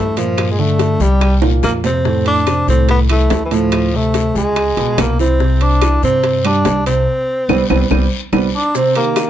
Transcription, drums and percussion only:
0.17 high timbale medium
0.17 short guiro medium
0.38 high bongo medium
0.38 high timbale medium
0.38 long guiro medium
0.38 claves medium
0.79 high bongo medium
0.79 high timbale medium
0.79 low timbale medium
0.79 short guiro medium
1.00 high bongo soft
1.00 short guiro medium
1.21 high bongo medium
1.21 high timbale medium
1.21 long guiro medium
1.21 claves medium
1.42 high bongo soft
1.42 high timbale medium
1.63 high bongo medium
1.63 low bongo medium
1.63 low timbale medium
1.63 short guiro medium
1.63 claves medium
1.84 high bongo soft
1.84 low timbale medium
1.84 short guiro medium
2.05 high bongo medium
2.05 long guiro medium
2.26 high bongo soft
2.26 high timbale medium
2.47 high bongo medium
2.47 high timbale medium
2.47 low timbale soft
2.47 short guiro medium
2.47 claves medium
2.68 high bongo soft
2.68 short guiro medium
2.89 high bongo medium
2.89 high timbale medium
2.89 long guiro medium
3.09 high bongo soft
3.09 high timbale medium
3.09 claves medium
3.30 high bongo medium
3.30 low bongo medium
3.30 high timbale medium
3.30 low timbale medium
3.30 short guiro medium
3.51 high timbale medium
3.51 short guiro medium
3.72 high bongo medium
3.72 high timbale medium
3.72 long guiro medium
3.72 claves medium
4.14 high bongo medium
4.14 high timbale medium
4.14 low timbale medium
4.14 short guiro medium
4.35 high bongo soft
4.35 short guiro medium
4.56 high bongo medium
4.56 high timbale medium
4.56 long guiro medium
4.56 claves medium
4.77 high bongo soft
4.77 high timbale medium
4.98 high bongo medium
4.98 low bongo medium
4.98 high timbale medium
4.98 low timbale medium
4.98 short guiro medium
4.98 claves medium
5.19 high bongo soft
5.19 short guiro medium
5.40 high bongo medium
5.40 long guiro medium
5.61 high bongo soft
5.61 high timbale medium
5.82 high bongo medium
5.82 high timbale medium
5.82 low timbale medium
5.82 short guiro medium
5.82 claves medium
6.03 high bongo soft
6.03 short guiro medium
6.23 high bongo medium
6.23 high timbale medium
6.23 long guiro medium
6.45 high bongo soft
6.45 high timbale medium
6.45 claves medium
6.65 high bongo medium
6.65 low bongo medium
6.65 high timbale medium
6.65 low timbale medium
6.65 short guiro medium
6.86 high timbale medium
6.86 short guiro medium
7.49 low bongo medium
7.49 high timbale medium
7.49 long guiro medium
7.49 claves medium
7.70 low bongo medium
7.70 high timbale medium
7.70 long guiro medium
7.70 claves medium
7.91 low bongo medium
7.91 high timbale medium
7.91 long guiro medium
7.91 claves medium
8.33 low bongo medium
8.33 high timbale loud
8.33 long guiro medium
8.33 claves medium
8.75 high bongo medium
8.75 long guiro medium
8.75 maracas medium
8.95 high bongo soft
8.95 high timbale medium
9.16 high bongo medium
9.16 high timbale medium
9.16 low timbale medium
9.16 short guiro medium
9.16 claves medium
9.16 maracas medium

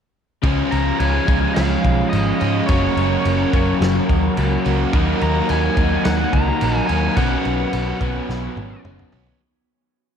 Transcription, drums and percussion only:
0.43 kick loud
0.43 crash medium
0.72 crash medium
1.00 crash medium
1.28 kick loud
1.28 crash medium
1.56 snare loud
1.56 crash medium
1.84 kick medium
1.84 crash medium
2.13 crash medium
2.41 crash medium
2.69 kick loud
2.69 crash medium
2.97 crash medium
3.25 crash medium
3.53 kick loud
3.53 crash medium
3.82 snare loud
3.82 crash medium
4.09 kick medium
4.09 crash soft
4.37 crash medium
4.66 crash soft
4.93 kick loud
4.93 crash medium
5.21 crash medium
5.49 crash medium
5.77 kick medium
5.77 crash medium
6.05 snare loud
6.05 crash medium
6.33 kick medium
6.33 crash medium
6.61 crash medium
6.89 crash medium
7.17 kick loud
7.17 crash medium
7.45 crash medium
7.73 crash medium
8.01 kick medium
8.01 crash medium
8.29 snare medium
8.57 high tom medium
8.85 mid tom medium
8.99 mid tom medium
9.12 floor tom medium
9.27 floor tom medium

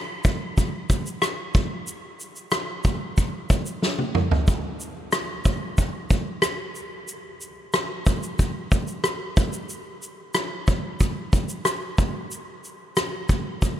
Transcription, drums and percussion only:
0.24 kick medium
0.24 shaker soft
0.58 kick medium
0.58 shaker medium
0.90 kick medium
0.90 shaker medium
1.06 shaker soft
1.22 cross-stick medium
1.22 shaker medium
1.55 kick medium
1.55 shaker soft
1.87 shaker medium
2.20 shaker soft
2.36 shaker soft
2.51 cross-stick loud
2.51 shaker medium
2.84 kick medium
2.84 shaker soft
3.17 kick medium
3.17 shaker medium
3.50 kick medium
3.50 shaker medium
3.66 shaker soft
3.82 snare soft
3.98 high tom soft
4.15 mid tom medium
4.31 floor tom medium
4.48 kick medium
4.48 shaker medium
4.80 shaker soft
5.12 cross-stick loud
5.12 shaker medium
5.45 kick medium
5.45 shaker soft
5.78 kick medium
5.78 shaker medium
6.10 kick medium
6.10 shaker medium
6.42 cross-stick medium
6.42 shaker medium
6.75 shaker soft
7.08 shaker medium
7.41 shaker soft
7.73 cross-stick loud
7.73 shaker medium
8.06 kick medium
8.06 shaker soft
8.23 shaker soft
8.39 kick medium
8.39 shaker medium
8.72 kick medium
8.72 shaker medium
8.88 shaker soft
9.04 cross-stick medium
9.04 shaker medium
9.37 kick medium
9.37 shaker soft
9.53 shaker soft
9.69 shaker medium
10.03 shaker soft
10.34 cross-stick loud
10.34 shaker medium
10.67 kick medium
10.67 shaker medium
11.00 kick medium
11.00 shaker medium
11.33 kick medium
11.33 shaker medium
11.49 shaker medium
11.65 cross-stick medium
11.65 shaker medium
11.98 kick medium
11.98 shaker soft
12.31 shaker medium
12.64 shaker soft
12.97 cross-stick loud
12.97 shaker medium
13.29 kick medium
13.29 shaker soft
13.62 kick medium
13.62 shaker medium

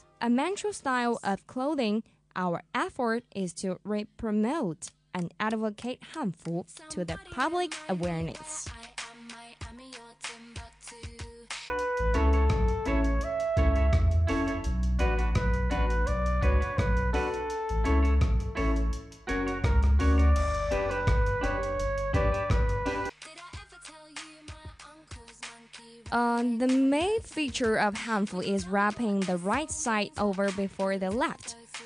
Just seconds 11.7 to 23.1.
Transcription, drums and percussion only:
11.79 closed hi-hat medium
11.97 closed hi-hat soft
12.14 closed hi-hat medium
12.33 closed hi-hat soft
12.50 kick loud
12.50 cross-stick loud
12.50 closed hi-hat medium
12.68 closed hi-hat medium
12.85 closed hi-hat medium
13.04 closed hi-hat soft
13.21 closed hi-hat medium
13.40 closed hi-hat medium
13.57 kick medium
13.57 closed hi-hat medium
13.76 closed hi-hat soft
13.93 kick loud
13.93 cross-stick loud
13.93 closed hi-hat medium
14.11 closed hi-hat medium
14.28 open hi-hat medium
14.48 closed hi-hat medium
14.64 closed hi-hat medium
14.83 closed hi-hat medium
14.99 closed hi-hat medium
15.19 closed hi-hat soft
15.35 kick loud
15.35 cross-stick loud
15.35 closed hi-hat medium
15.54 closed hi-hat medium
15.71 closed hi-hat medium
15.90 closed hi-hat soft
16.07 closed hi-hat medium
16.26 closed hi-hat soft
16.43 kick medium
16.43 closed hi-hat medium
16.62 closed hi-hat soft
16.78 kick loud
16.78 cross-stick loud
16.78 closed hi-hat medium
16.97 closed hi-hat soft
17.14 open hi-hat medium
17.34 closed hi-hat soft
17.50 closed hi-hat medium
17.69 closed hi-hat soft
17.85 closed hi-hat medium
18.05 closed hi-hat soft
18.21 kick loud
18.21 cross-stick loud
18.21 closed hi-hat medium
18.40 closed hi-hat medium
18.57 open hi-hat soft
18.76 closed hi-hat soft
18.93 closed hi-hat medium
19.12 closed hi-hat soft
19.29 closed hi-hat medium
19.48 closed hi-hat soft
19.64 kick loud
19.64 cross-stick loud
19.64 closed hi-hat medium
19.83 cross-stick medium
19.83 closed hi-hat medium
20.00 open hi-hat medium
20.19 closed hi-hat soft
20.36 closed hi-hat medium
20.36 crash loud
20.55 closed hi-hat medium
20.72 closed hi-hat medium
20.91 closed hi-hat soft
21.07 kick loud
21.07 cross-stick loud
21.07 closed hi-hat medium
21.26 closed hi-hat medium
21.44 closed hi-hat medium
21.63 closed hi-hat medium
21.80 closed hi-hat medium
21.98 closed hi-hat medium
22.14 kick medium
22.14 closed hi-hat medium
22.34 closed hi-hat medium
22.50 kick loud
22.50 cross-stick loud
22.50 closed hi-hat medium
22.69 closed hi-hat medium
22.86 open hi-hat medium
23.05 closed hi-hat medium

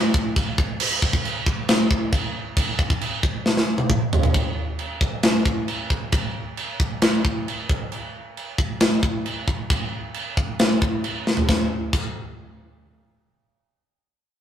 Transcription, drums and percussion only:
0.14 kick loud
0.36 kick loud
0.36 china medium
0.58 kick loud
0.80 china medium
0.80 crash loud
1.02 kick loud
1.13 kick medium
1.25 china medium
1.46 kick medium
1.68 snare loud
1.68 china medium
1.91 kick medium
2.13 kick loud
2.13 china medium
2.57 kick loud
2.57 china medium
2.79 kick loud
2.90 kick medium
3.01 china medium
3.23 kick medium
3.46 snare medium
3.57 snare medium
3.78 high tom medium
3.90 kick loud
3.90 mid tom loud
4.13 floor tom loud
4.23 floor tom loud
4.34 kick loud
4.34 china medium
4.79 china medium
5.01 kick loud
5.23 snare loud
5.23 china medium
5.45 kick medium
5.68 china medium
5.90 kick medium
6.12 kick loud
6.12 china medium
6.57 china medium
6.80 kick medium
7.02 snare loud
7.02 china medium
7.25 kick medium
7.48 china medium
7.69 kick medium
7.92 china soft
8.37 china soft
8.58 kick medium
8.80 snare loud
8.80 china soft
9.03 kick medium
9.26 china medium
9.48 kick medium
9.70 kick loud
9.70 china medium
10.14 china medium
10.37 kick medium
10.59 snare loud
10.59 china medium
10.82 kick medium
11.04 china medium
11.27 snare medium
11.37 floor tom medium
11.49 kick medium
11.49 snare medium
11.93 kick medium
11.93 crash medium

